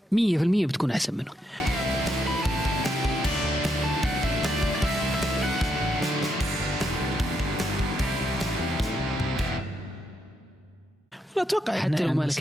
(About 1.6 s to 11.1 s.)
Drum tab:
CC |--------|x-------|--------|x-------|
HH |o-o-o-o-|--o-o-o-|o-o-----|--o-o-o-|
SD |--o---o-|--o---o-|--o-o-oo|--o---o-|
T2 |--------|--------|--------|--------|
BD |o---oo-o|o---oo-o|o---o---|o---oo-o|

CC |-------x|--------|
HH |o-o-----|--------|
SD |--o-o---|--------|
T2 |------o-|--------|
BD |o---o--o|--------|